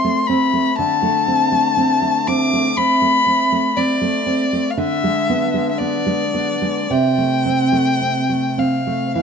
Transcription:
0, 0, Header, 1, 3, 480
1, 0, Start_track
1, 0, Key_signature, 0, "minor"
1, 0, Tempo, 998336
1, 378, Time_signature, 4, 2, 24, 8
1, 2782, Tempo, 1113173
1, 3742, Tempo, 1162791
1, 4240, End_track
2, 0, Start_track
2, 0, Title_t, "Violin"
2, 0, Program_c, 0, 40
2, 0, Note_on_c, 0, 84, 71
2, 129, Note_on_c, 0, 83, 73
2, 136, Note_off_c, 0, 84, 0
2, 373, Note_off_c, 0, 83, 0
2, 376, Note_on_c, 0, 81, 89
2, 1092, Note_on_c, 0, 86, 84
2, 1100, Note_off_c, 0, 81, 0
2, 1332, Note_on_c, 0, 83, 87
2, 1340, Note_off_c, 0, 86, 0
2, 1813, Note_on_c, 0, 74, 67
2, 1820, Note_off_c, 0, 83, 0
2, 2262, Note_on_c, 0, 77, 47
2, 2269, Note_off_c, 0, 74, 0
2, 2295, Note_on_c, 0, 76, 72
2, 2302, Note_off_c, 0, 77, 0
2, 2741, Note_off_c, 0, 76, 0
2, 2744, Note_on_c, 0, 76, 43
2, 2778, Note_on_c, 0, 74, 65
2, 2785, Note_off_c, 0, 76, 0
2, 3265, Note_on_c, 0, 79, 73
2, 3271, Note_off_c, 0, 74, 0
2, 3978, Note_on_c, 0, 77, 51
2, 3984, Note_off_c, 0, 79, 0
2, 4214, Note_off_c, 0, 77, 0
2, 4217, Note_on_c, 0, 77, 75
2, 4240, Note_off_c, 0, 77, 0
2, 4240, End_track
3, 0, Start_track
3, 0, Title_t, "Nylon-string guitar"
3, 0, Program_c, 1, 24
3, 0, Note_on_c, 1, 60, 48
3, 21, Note_on_c, 1, 57, 51
3, 96, Note_off_c, 1, 60, 0
3, 141, Note_on_c, 1, 60, 54
3, 212, Note_off_c, 1, 57, 0
3, 256, Note_on_c, 1, 57, 48
3, 331, Note_off_c, 1, 60, 0
3, 376, Note_off_c, 1, 57, 0
3, 378, Note_on_c, 1, 50, 68
3, 492, Note_on_c, 1, 57, 49
3, 613, Note_on_c, 1, 60, 52
3, 684, Note_off_c, 1, 57, 0
3, 730, Note_on_c, 1, 57, 53
3, 806, Note_off_c, 1, 60, 0
3, 851, Note_on_c, 1, 60, 48
3, 925, Note_off_c, 1, 57, 0
3, 969, Note_on_c, 1, 57, 47
3, 1046, Note_off_c, 1, 60, 0
3, 1096, Note_on_c, 1, 60, 53
3, 1164, Note_off_c, 1, 57, 0
3, 1217, Note_on_c, 1, 57, 51
3, 1286, Note_off_c, 1, 60, 0
3, 1314, Note_off_c, 1, 50, 0
3, 1333, Note_on_c, 1, 60, 49
3, 1405, Note_off_c, 1, 57, 0
3, 1450, Note_on_c, 1, 57, 49
3, 1523, Note_off_c, 1, 60, 0
3, 1569, Note_on_c, 1, 60, 45
3, 1642, Note_off_c, 1, 57, 0
3, 1693, Note_on_c, 1, 57, 50
3, 1762, Note_off_c, 1, 60, 0
3, 1812, Note_on_c, 1, 60, 46
3, 1885, Note_off_c, 1, 57, 0
3, 1930, Note_on_c, 1, 57, 50
3, 2005, Note_off_c, 1, 60, 0
3, 2049, Note_on_c, 1, 60, 49
3, 2124, Note_off_c, 1, 57, 0
3, 2177, Note_on_c, 1, 57, 43
3, 2244, Note_off_c, 1, 60, 0
3, 2295, Note_on_c, 1, 50, 63
3, 2296, Note_off_c, 1, 57, 0
3, 2422, Note_on_c, 1, 56, 45
3, 2545, Note_on_c, 1, 59, 45
3, 2613, Note_off_c, 1, 56, 0
3, 2662, Note_on_c, 1, 56, 46
3, 2738, Note_off_c, 1, 59, 0
3, 2789, Note_on_c, 1, 59, 44
3, 2854, Note_off_c, 1, 56, 0
3, 2901, Note_on_c, 1, 56, 45
3, 2974, Note_off_c, 1, 59, 0
3, 3021, Note_on_c, 1, 59, 47
3, 3095, Note_off_c, 1, 56, 0
3, 3140, Note_on_c, 1, 56, 42
3, 3216, Note_off_c, 1, 59, 0
3, 3247, Note_off_c, 1, 50, 0
3, 3262, Note_off_c, 1, 56, 0
3, 3262, Note_on_c, 1, 48, 59
3, 3382, Note_on_c, 1, 57, 40
3, 3501, Note_on_c, 1, 60, 43
3, 3574, Note_off_c, 1, 57, 0
3, 3617, Note_on_c, 1, 57, 44
3, 3695, Note_off_c, 1, 60, 0
3, 3742, Note_on_c, 1, 60, 42
3, 3812, Note_off_c, 1, 57, 0
3, 3857, Note_on_c, 1, 57, 42
3, 3932, Note_off_c, 1, 60, 0
3, 3976, Note_on_c, 1, 60, 42
3, 4051, Note_off_c, 1, 57, 0
3, 4095, Note_on_c, 1, 57, 39
3, 4172, Note_off_c, 1, 60, 0
3, 4206, Note_off_c, 1, 48, 0
3, 4212, Note_on_c, 1, 52, 55
3, 4220, Note_off_c, 1, 57, 0
3, 4240, Note_off_c, 1, 52, 0
3, 4240, End_track
0, 0, End_of_file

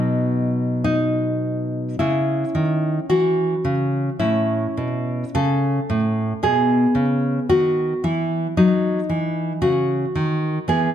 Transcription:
0, 0, Header, 1, 2, 480
1, 0, Start_track
1, 0, Tempo, 1158301
1, 828, Time_signature, 4, 2, 24, 8
1, 829, Tempo, 1096892
1, 1789, Tempo, 1151631
1, 2269, Tempo, 1065719
1, 4792, End_track
2, 0, Start_track
2, 0, Title_t, "Nylon-string guitar"
2, 0, Program_c, 0, 24
2, 0, Note_on_c, 0, 47, 61
2, 0, Note_on_c, 0, 54, 44
2, 0, Note_on_c, 0, 63, 47
2, 0, Note_on_c, 0, 68, 83
2, 345, Note_off_c, 0, 63, 0
2, 350, Note_on_c, 0, 63, 67
2, 578, Note_off_c, 0, 68, 0
2, 807, Note_off_c, 0, 47, 0
2, 809, Note_off_c, 0, 54, 0
2, 811, Note_off_c, 0, 63, 0
2, 825, Note_on_c, 0, 64, 60
2, 829, Note_on_c, 0, 49, 45
2, 831, Note_on_c, 0, 61, 29
2, 1020, Note_off_c, 0, 49, 0
2, 1068, Note_on_c, 0, 51, 46
2, 1259, Note_off_c, 0, 51, 0
2, 1287, Note_off_c, 0, 64, 0
2, 1308, Note_on_c, 0, 66, 58
2, 1311, Note_on_c, 0, 52, 43
2, 1501, Note_off_c, 0, 52, 0
2, 1549, Note_on_c, 0, 49, 43
2, 1742, Note_off_c, 0, 49, 0
2, 1772, Note_off_c, 0, 61, 0
2, 1772, Note_off_c, 0, 66, 0
2, 1789, Note_on_c, 0, 61, 32
2, 1789, Note_on_c, 0, 64, 63
2, 1792, Note_on_c, 0, 45, 50
2, 1982, Note_off_c, 0, 45, 0
2, 2030, Note_on_c, 0, 47, 47
2, 2222, Note_off_c, 0, 47, 0
2, 2252, Note_off_c, 0, 64, 0
2, 2270, Note_on_c, 0, 49, 50
2, 2270, Note_on_c, 0, 69, 63
2, 2468, Note_off_c, 0, 49, 0
2, 2517, Note_on_c, 0, 45, 49
2, 2708, Note_off_c, 0, 45, 0
2, 2738, Note_off_c, 0, 69, 0
2, 2739, Note_off_c, 0, 61, 0
2, 2756, Note_on_c, 0, 47, 51
2, 2758, Note_on_c, 0, 59, 33
2, 2759, Note_on_c, 0, 68, 65
2, 2949, Note_off_c, 0, 47, 0
2, 2990, Note_on_c, 0, 49, 48
2, 3186, Note_off_c, 0, 49, 0
2, 3220, Note_off_c, 0, 68, 0
2, 3237, Note_on_c, 0, 51, 43
2, 3237, Note_on_c, 0, 66, 62
2, 3431, Note_off_c, 0, 51, 0
2, 3470, Note_off_c, 0, 66, 0
2, 3481, Note_on_c, 0, 52, 48
2, 3483, Note_on_c, 0, 64, 56
2, 3672, Note_off_c, 0, 52, 0
2, 3710, Note_off_c, 0, 64, 0
2, 3722, Note_on_c, 0, 54, 50
2, 3722, Note_on_c, 0, 63, 65
2, 3911, Note_off_c, 0, 54, 0
2, 3958, Note_on_c, 0, 52, 51
2, 4148, Note_off_c, 0, 52, 0
2, 4178, Note_off_c, 0, 63, 0
2, 4192, Note_on_c, 0, 49, 48
2, 4193, Note_on_c, 0, 66, 65
2, 4385, Note_off_c, 0, 49, 0
2, 4435, Note_on_c, 0, 51, 52
2, 4625, Note_off_c, 0, 51, 0
2, 4653, Note_off_c, 0, 66, 0
2, 4655, Note_off_c, 0, 59, 0
2, 4670, Note_on_c, 0, 52, 50
2, 4674, Note_on_c, 0, 59, 35
2, 4676, Note_on_c, 0, 68, 69
2, 4792, Note_off_c, 0, 52, 0
2, 4792, Note_off_c, 0, 59, 0
2, 4792, Note_off_c, 0, 68, 0
2, 4792, End_track
0, 0, End_of_file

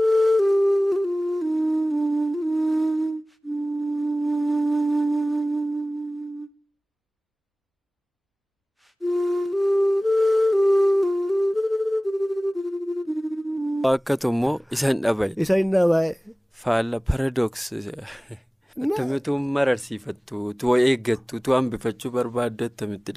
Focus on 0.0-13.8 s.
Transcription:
0, 0, Header, 1, 2, 480
1, 0, Start_track
1, 0, Tempo, 1015228
1, 900, Time_signature, 10, 3, 24, 8
1, 6544, End_track
2, 0, Start_track
2, 0, Title_t, "Alto flute"
2, 0, Program_c, 0, 73
2, 0, Note_on_c, 0, 69, 104
2, 186, Note_on_c, 0, 67, 98
2, 193, Note_off_c, 0, 69, 0
2, 435, Note_on_c, 0, 65, 85
2, 442, Note_off_c, 0, 67, 0
2, 454, Note_on_c, 0, 67, 72
2, 461, Note_off_c, 0, 65, 0
2, 494, Note_on_c, 0, 65, 82
2, 501, Note_off_c, 0, 67, 0
2, 670, Note_on_c, 0, 63, 88
2, 677, Note_off_c, 0, 65, 0
2, 903, Note_on_c, 0, 62, 88
2, 910, Note_off_c, 0, 63, 0
2, 1107, Note_on_c, 0, 65, 61
2, 1114, Note_off_c, 0, 62, 0
2, 1146, Note_on_c, 0, 63, 87
2, 1153, Note_off_c, 0, 65, 0
2, 1495, Note_off_c, 0, 63, 0
2, 1628, Note_on_c, 0, 62, 77
2, 3044, Note_off_c, 0, 62, 0
2, 4263, Note_on_c, 0, 65, 86
2, 4471, Note_off_c, 0, 65, 0
2, 4471, Note_on_c, 0, 65, 68
2, 4505, Note_on_c, 0, 67, 94
2, 4512, Note_off_c, 0, 65, 0
2, 4739, Note_off_c, 0, 67, 0
2, 4742, Note_on_c, 0, 69, 103
2, 4978, Note_on_c, 0, 67, 104
2, 4985, Note_off_c, 0, 69, 0
2, 5215, Note_on_c, 0, 65, 93
2, 5222, Note_off_c, 0, 67, 0
2, 5340, Note_on_c, 0, 67, 85
2, 5348, Note_off_c, 0, 65, 0
2, 5456, Note_off_c, 0, 67, 0
2, 5459, Note_on_c, 0, 69, 93
2, 5491, Note_off_c, 0, 69, 0
2, 5494, Note_on_c, 0, 69, 68
2, 5526, Note_off_c, 0, 69, 0
2, 5529, Note_on_c, 0, 69, 77
2, 5563, Note_off_c, 0, 69, 0
2, 5572, Note_on_c, 0, 69, 71
2, 5598, Note_off_c, 0, 69, 0
2, 5601, Note_on_c, 0, 69, 86
2, 5624, Note_off_c, 0, 69, 0
2, 5627, Note_on_c, 0, 69, 70
2, 5665, Note_off_c, 0, 69, 0
2, 5695, Note_on_c, 0, 67, 85
2, 5727, Note_off_c, 0, 67, 0
2, 5729, Note_on_c, 0, 67, 68
2, 5760, Note_off_c, 0, 67, 0
2, 5762, Note_on_c, 0, 67, 80
2, 5800, Note_off_c, 0, 67, 0
2, 5808, Note_on_c, 0, 67, 69
2, 5835, Note_off_c, 0, 67, 0
2, 5838, Note_on_c, 0, 67, 74
2, 5869, Note_off_c, 0, 67, 0
2, 5872, Note_on_c, 0, 67, 69
2, 5908, Note_off_c, 0, 67, 0
2, 5933, Note_on_c, 0, 65, 83
2, 5970, Note_off_c, 0, 65, 0
2, 5974, Note_on_c, 0, 65, 62
2, 6008, Note_off_c, 0, 65, 0
2, 6010, Note_on_c, 0, 65, 67
2, 6044, Note_off_c, 0, 65, 0
2, 6051, Note_on_c, 0, 65, 60
2, 6078, Note_off_c, 0, 65, 0
2, 6081, Note_on_c, 0, 65, 79
2, 6115, Note_off_c, 0, 65, 0
2, 6123, Note_on_c, 0, 65, 65
2, 6154, Note_off_c, 0, 65, 0
2, 6177, Note_on_c, 0, 63, 86
2, 6212, Note_off_c, 0, 63, 0
2, 6217, Note_on_c, 0, 63, 65
2, 6248, Note_off_c, 0, 63, 0
2, 6251, Note_on_c, 0, 63, 75
2, 6285, Note_off_c, 0, 63, 0
2, 6287, Note_on_c, 0, 63, 62
2, 6313, Note_off_c, 0, 63, 0
2, 6316, Note_on_c, 0, 63, 65
2, 6348, Note_off_c, 0, 63, 0
2, 6351, Note_on_c, 0, 63, 64
2, 6418, Note_on_c, 0, 62, 85
2, 6425, Note_off_c, 0, 63, 0
2, 6544, Note_off_c, 0, 62, 0
2, 6544, End_track
0, 0, End_of_file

